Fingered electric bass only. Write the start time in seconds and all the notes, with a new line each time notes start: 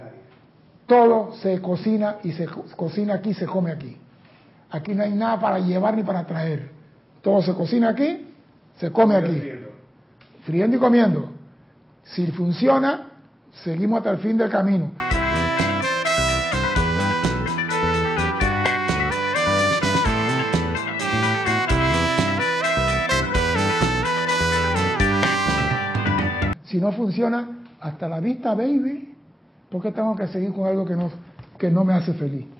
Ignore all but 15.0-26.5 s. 15.11 C2
15.36 E2
15.59 G2
16.18 C2
16.53 C2
16.77 E2
16.99 G2
17.23 B1
17.83 E2
18.18 E2
18.42 G2
18.65 B2
18.89 D2
19.47 G2
19.83 G2
20.06 A2
20.30 C3
20.53 E2
21.13 A2
21.47 A2
21.70 C2
21.94 E2
22.18 G2
22.77 C2
23.12 C2
23.35 E2
23.58 G2
23.80 B1
24.40 E2
24.76 F#2
25.00 G2
25.23 B2
25.46 D2
26.06 G2
26.42 G2